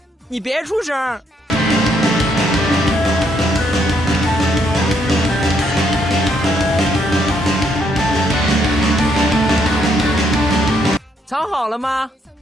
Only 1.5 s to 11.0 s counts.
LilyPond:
<<
  \new Staff \with { instrumentName = "Lead electric guitar" } { \time 4/4 \key e \phrygian \tempo 4 = 177 <c' c''>4. <a a'>4. <g g'>4 | <e e'>4 <e e'>4 <b b'>4 <b b'>4 | <a a'>8 <a a'>4 <b b'>4. <g g'>4 | <f f'>4 <f f'>4 <c' c''>8 <e e'>4 <f f'>8 |
<g g'>4 <f f'>4 <f f'>8 <g g'>8 <a a'>4 | <fis fis'>4 <fis fis'>4 <d' d''>4 <a a'>4 | <fis fis'>4 <fis fis'>4 <d' d''>4 <g g'>4 | }
  \new Staff \with { instrumentName = "Distorted electric guitar" } { \time 4/4 \key e \phrygian <a, e a>4. <a, e a>4. <a, e a>4 | r1 | r1 | r1 |
r1 | <d a d'>8 <d a d'>8 <d a d'>8 <d a d'>8 <d a d'>8 <d a d'>8 <d a d'>8 <d a d'>8 | <d a d'>8 <d a d'>8 <d a d'>8 <d a d'>8 <d a d'>8 <d a d'>8 <d a d'>8 <g, d g>8 | }
  \new Staff \with { instrumentName = "Overdriven electric guitar" } { \time 4/4 \key e \phrygian <a, e a>4. <a, e a>2~ <a, e a>8 | r1 | r1 | r1 |
r1 | <d a d'>8 <d a>8 <d a d'>8 <d a>8 <d a>8 <d a d'>8 <d a>8 <d a>8 | <d a d'>8 <d a>8 <d a d'>8 <d a>8 <d a d'>8 <d a>8 <d a>8 <g, d g>8 | }
  \new Staff \with { instrumentName = "Distorted electric guitar" } { \clef bass \time 4/4 \key e \phrygian <a, e a>4. <a, e a>4. <a, e a>4 | r1 | r1 | r1 |
r1 | <d a d'>8 <d a>8 <d a d'>8 <d a>8 <d a>8 <d a d'>8 <d a>8 <d a>8 | <d a d'>8 <d a>8 <d a d'>8 <d a>8 <d a d'>8 <d a>8 <d a>8 <g, d g>8 | }
  \new Staff \with { instrumentName = "Picked electric bass" } { \clef bass \time 4/4 \key e \phrygian a,,8 a,,8 a,,4 a,,8 a,,8 f,,4 | e,,8 e,,8 e,,8 e,,8 e,,8 e,,8 e,,8 e,,8 | e,,8 e,,8 e,,8 e,,8 e,,8 e,,8 b,,8 e,,8 | f,,8 f,,8 f,,8 f,,8 f,,8 f,,8 f,,8 f,,8 |
f,,8 f,,8 f,,8 f,,8 f,,8 f,,8 c,8 f,,8 | d,8 d,8 d,8 d,8 d,8 d,8 d,8 d,8 | d,8 d,8 d,8 d,8 d,8 d,8 a,,8 g,,8 | }
  \new DrumStaff \with { instrumentName = "Drums" } \drummode { \time 4/4 <cymc bd>8 sn8 <cymc bd>8 sn8 <cymc bd>8 sn8 <bd sn>8 sn8 | <hho bd>8 sn8 <hho bd>8 sn8 <hho bd>8 sn8 <hho bd>8 sn16 bd16 | <hho bd>8 sn8 <hho bd>8 sn8 <hho bd>8 sn8 <hho bd>8 sn16 bd16 | <cymc bd>8 sn8 <hho bd>8 sn8 <hho bd>8 sn8 <hho bd>8 sn16 bd16 |
<hho bd>8 sn8 <hho bd>8 sn8 <bd sn>4 <bd sn>8 sn8 | <cymc bd>8 sn8 <hho bd>8 sn8 <hho bd>8 sn8 <hho bd>8 sn16 bd16 | <hho bd>8 sn8 <hho bd>8 sn8 <hho bd>8 sn8 <hho bd>8 sn16 bd16 | }
>>